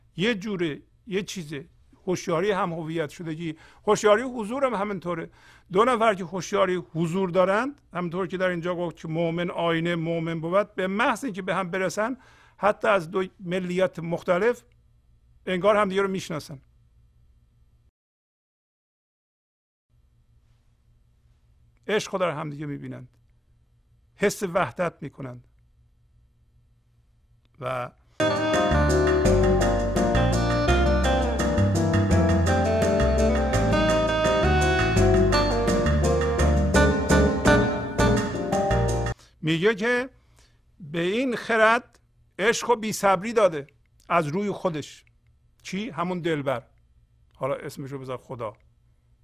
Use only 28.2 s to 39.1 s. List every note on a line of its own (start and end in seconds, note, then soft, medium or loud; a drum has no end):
28.20 28.66 A2 medium
28.20 28.42 G3 medium
28.20 28.43 C4 medium
28.20 28.43 D#4 medium
28.30 28.41 D4 medium
28.36 28.73 D#4 loud
28.36 high conga soft
28.36 maracas soft
28.52 28.78 G3 medium
28.52 28.79 C4 medium
28.52 28.79 F4 medium
28.52 high conga medium
28.52 high timbale medium
28.52 low timbale medium
28.52 maracas medium
28.71 29.21 D2 medium
28.71 29.40 D4 medium
28.71 high timbale medium
28.71 maracas soft
28.88 29.14 F#3 medium
28.88 29.14 C4 medium
28.88 29.14 E4 medium
28.88 high conga soft
28.88 maracas medium
29.07 high conga soft
29.07 high timbale medium
29.07 maracas soft
29.23 30.08 G1 medium
29.23 29.49 F#3 medium
29.23 29.50 C4 medium
29.23 29.50 D4 loud
29.23 29.42 D5 medium
29.23 high conga medium
29.23 low timbale medium
29.23 maracas medium
29.42 29.59 G5 medium
29.42 high conga medium
29.42 high timbale medium
29.42 maracas soft
29.59 29.85 F3 medium
29.59 29.86 A#3 medium
29.59 29.86 D4 medium
29.59 high conga soft
29.59 high timbale medium
29.59 maracas medium
29.79 high conga soft
29.79 maracas soft
29.95 30.21 F3 medium
29.95 30.22 A#3 medium
29.95 30.22 D4 loud
29.95 high conga medium
29.95 high timbale medium
29.95 low timbale medium
29.95 maracas medium
30.14 30.64 A#1 medium
30.14 30.35 C4 medium
30.14 high timbale medium
30.14 maracas soft
30.32 30.57 F3 medium
30.32 30.58 A#3 medium
30.32 30.67 D4 loud
30.32 30.58 D4 medium
30.32 high conga soft
30.32 maracas medium
30.50 high conga soft
30.50 high timbale medium
30.50 maracas soft
30.67 31.52 C2 medium
30.67 30.93 F3 medium
30.67 30.93 A#3 medium
30.67 30.94 D4 medium
30.67 30.85 F4 loud
30.67 high conga soft
30.67 high timbale medium
30.67 low timbale medium
30.67 maracas medium
30.86 31.02 D4 medium
30.86 high conga medium
30.86 maracas soft
31.03 31.28 E3 medium
31.03 31.29 A#3 medium
31.03 31.37 C4 medium
31.03 31.29 D4 medium
31.03 high conga soft
31.03 high timbale medium
31.03 maracas medium
31.22 high conga soft
31.22 maracas soft
31.39 31.64 E3 medium
31.39 31.64 A#3 medium
31.39 31.65 D4 medium
31.39 high conga medium
31.39 high timbale medium
31.39 low timbale medium
31.39 maracas medium
31.57 31.90 G2 medium
31.57 high timbale medium
31.57 maracas soft
31.74 32.00 E3 medium
31.74 32.00 A#3 medium
31.74 32.01 E4 medium
31.74 high conga soft
31.74 maracas medium
31.93 32.10 G2 medium
31.93 high conga soft
31.93 high timbale medium
31.93 maracas soft
32.10 32.94 F2 medium
32.10 32.35 E3 medium
32.10 32.36 A#3 medium
32.10 32.36 E4 loud
32.10 high conga medium
32.10 low timbale medium
32.10 maracas medium
32.29 high conga medium
32.29 high timbale medium
32.29 maracas soft
32.46 32.71 G3 medium
32.46 32.71 A3 medium
32.46 32.64 C4 medium
32.46 32.72 D4 medium
32.46 high conga soft
32.46 high timbale medium
32.46 maracas medium
32.64 33.15 A3 medium
32.64 high conga soft
32.64 maracas soft
32.81 33.06 G3 medium
32.81 33.07 A3 medium
32.81 33.07 D4 medium
32.81 high conga medium
32.81 high timbale medium
32.81 low timbale medium
32.81 maracas medium
33.00 33.50 C2 medium
33.00 high conga soft
33.00 high timbale medium
33.00 maracas soft
33.17 33.42 G3 medium
33.17 33.43 A3 medium
33.17 33.31 A3 medium
33.17 33.43 D4 medium
33.17 high conga soft
33.17 maracas medium
33.29 33.39 B3 medium
33.35 33.72 C4 medium
33.35 high conga soft
33.35 high timbale medium
33.35 maracas soft
33.52 34.37 A1 medium
33.52 33.78 G3 medium
33.52 33.78 A3 medium
33.52 33.79 D4 medium
33.52 high conga soft
33.52 high timbale medium
33.52 low timbale medium
33.52 maracas medium
33.72 34.05 D#4 medium
33.72 high conga medium
33.72 maracas soft
33.88 34.14 G3 medium
33.88 34.14 C4 medium
33.88 34.15 D#4 medium
33.88 high conga soft
33.88 high timbale medium
33.88 maracas medium
34.07 34.45 D#4 loud
34.07 high conga soft
34.07 maracas soft
34.24 34.49 G3 medium
34.24 34.50 C4 medium
34.24 34.50 D#4 medium
34.24 high conga medium
34.24 high timbale medium
34.24 low timbale medium
34.24 maracas medium
34.43 34.76 D2 medium
34.43 35.15 F#4 loud
34.43 high timbale medium
34.43 maracas soft
34.60 34.85 F#3 medium
34.60 34.86 C4 medium
34.60 34.86 E4 medium
34.60 high conga soft
34.60 maracas medium
34.79 34.95 A1 medium
34.79 high conga soft
34.79 high timbale medium
34.79 maracas soft
34.96 35.80 G1 medium
34.96 35.21 F#3 medium
34.96 35.21 C4 medium
34.96 35.22 E4 loud
34.96 high conga medium
34.96 low timbale medium
34.96 maracas medium
35.14 high conga medium
35.14 high timbale medium
35.14 maracas soft
35.30 35.56 F3 medium
35.30 35.57 A#3 medium
35.30 35.57 D4 medium
35.30 35.53 D4 medium
35.30 high conga soft
35.30 high timbale loud
35.30 maracas medium
35.50 35.86 A#3 loud
35.50 high conga soft
35.50 maracas soft
35.66 35.92 F3 medium
35.66 35.92 A#3 medium
35.66 35.93 D4 medium
35.66 high conga loud
35.66 high timbale medium
35.66 low timbale medium
35.66 maracas medium
35.85 36.35 D2 medium
35.85 high conga soft
35.85 high timbale medium
35.85 maracas soft
36.02 36.27 F3 medium
36.02 36.28 A#3 medium
36.02 36.45 A#3 medium
36.02 36.28 C4 medium
36.02 high conga soft
36.02 maracas medium
36.21 high conga soft
36.21 high timbale medium
36.21 maracas soft
36.38 36.72 D2 medium
36.38 36.63 F3 medium
36.38 36.64 A#3 medium
36.38 36.64 D4 medium
36.38 high conga soft
36.38 high timbale medium
36.38 low timbale medium
36.38 maracas medium
36.56 high conga medium
36.56 maracas soft
36.74 36.88 D2 medium
36.74 36.86 G#3 medium
36.74 36.86 C4 medium
36.74 36.85 D4 medium
36.74 36.84 D4 medium
36.74 high conga medium
36.74 high timbale medium
36.74 maracas medium
37.09 37.23 D2 loud
37.09 37.21 G#3 medium
37.09 37.21 C4 medium
37.09 37.21 D4 loud
37.09 37.20 D4 medium
37.09 high conga loud
37.09 high timbale medium
37.09 maracas loud
37.45 37.59 A#1 medium
37.45 37.57 G#3 medium
37.45 37.57 A#3 loud
37.45 37.57 D4 medium
37.45 37.55 D4 loud
37.45 high conga medium
37.45 high timbale loud
37.45 maracas loud
37.98 38.12 A#1 medium
37.98 38.10 G#3 medium
37.98 38.10 A#3 medium
37.98 38.10 D4 medium
37.98 38.08 D4 medium
37.98 high conga medium
37.98 high timbale medium
37.98 maracas medium
38.17 high conga soft
38.17 high timbale medium
38.17 maracas medium
38.34 38.86 F3 medium
38.34 38.87 G3 soft
38.34 38.69 D4 medium
38.34 high conga soft
38.34 maracas soft
38.52 38.69 G4 medium
38.52 38.69 D5 medium
38.52 38.70 D#5 medium
38.52 38.70 G5 medium
38.52 high conga medium
38.52 high timbale medium
38.52 low timbale medium
38.52 maracas medium
38.70 39.12 A#1 medium
38.70 38.87 D4 medium
38.70 39.12 G4 medium
38.70 39.12 A#4 medium
38.70 39.12 D5 medium
38.70 high conga soft
38.70 high timbale medium
38.70 maracas soft
38.88 39.04 F3 soft
38.88 39.04 G3 soft
38.88 39.05 D4 soft
38.88 high conga soft
38.88 maracas medium
39.06 high conga soft
39.06 high timbale medium
39.06 maracas soft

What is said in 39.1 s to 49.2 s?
میگه که به این خرد عشق و بیصبری داده از روی خودش. چی؟ همون دلبر. حالا اسمشو بذار خدا.